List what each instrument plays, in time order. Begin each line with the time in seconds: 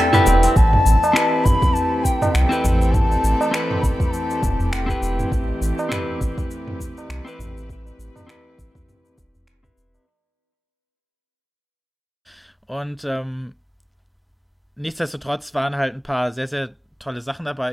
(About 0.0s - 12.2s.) Already playing: kora G3 A3 C4 D4 E4 G4 A4, synth texture E4 E5, clean electric guitar B4, bansuri G5
0.13 kora B3, clean electric guitar E4 G4 B4, mid tom, shaker
0.27 analog synth bass E1, kora C4, tabla tin, shaker
0.43 kora C4, open hi-hat, shaker
0.56 analog synth bass A1, string section E3, bansuri A5, kick, shaker
0.73 mid tom, tabla tin
0.79 string section A3
0.86 analog synth bass A1, shaker
1.03 tabla na, tabla tin, shaker
1.13 clean electric guitar C4 E4 G4 B4, string section C4, finger snap, shaker
1.39 string section G4
1.44 analog synth bass A1, bansuri B5, kick, mid tom, shaker
1.54 string section A4
1.62 kick, tabla ge, shaker
1.74 bansuri A5, shaker
2.04 bansuri G5, kick, shaker
2.22 mid tom, tabla na, shaker
2.33 analog synth bass C2, bansuri G5, finger snap, shaker
2.49 clean electric guitar C4 E4 G4 B4, shaker
2.64 analog synth bass A1, tabla tin, tabla ge, shaker
2.81 shaker
2.92 bansuri A5, kick, mid tom, shaker
3.12 tabla tin, shaker
3.24 analog synth bass A1, shaker
3.41 tabla na, shaker
3.51 clean electric guitar C4 E4 G4, finger snap, shaker
3.55 clean electric guitar B4
3.71 mid tom
3.81 analog synth bass A1, bansuri B5, kick, shaker
4.00 kick, tabla ge, shaker
4.06 bansuri B5
4.11 bansuri A5, shaker
4.30 tabla na, shaker
4.43 analog synth bass E1, kick, mid tom, shaker
4.60 tabla ge, shaker
4.72 bansuri G5, finger snap, shaker
4.86 clean electric guitar C4 E4 G4, kick, shaker
4.91 clean electric guitar B4
5.02 analog synth bass E1, tabla tin, shaker
5.19 mid tom, shaker
5.32 analog synth bass A1, kick, shaker
5.48 tabla tin
5.54 string section B4
5.61 analog synth bass A1, shaker
5.79 tabla na, tabla tin, shaker
5.89 clean electric guitar C4 E4 G4, finger snap, mid tom, shaker
5.93 clean electric guitar B4
6.21 analog synth bass A1, kick, shaker
6.38 kick, tabla ge, shaker
6.51 shaker
6.67 mid tom
6.80 kick, shaker
6.98 tabla na, shaker
7.09 analog synth bass C2, finger snap, shaker
7.25 clean electric guitar C4 E4 G4 B4, shaker
7.39 analog synth bass A1, mid tom, tabla tin, tabla ge, shaker
7.57 shaker
7.69 kick, shaker
7.86 tabla tin, shaker
7.99 analog synth bass A1, shaker
8.16 mid tom, tabla na, shaker
8.27 clean electric guitar C4 E4 G4, finger snap, shaker
8.31 clean electric guitar B4
8.58 analog synth bass A1, kick, shaker
8.75 kick, tabla ge, shaker
8.88 mid tom, shaker
9.05 tabla na, shaker
9.18 analog synth bass E1, kick, shaker
9.35 tabla ge, shaker
9.47 finger snap, shaker
9.63 clean electric guitar C4 E4 G4 B4, kick, mid tom, shaker
9.77 analog synth bass E1, tabla tin, shaker
9.94 tabla na, shaker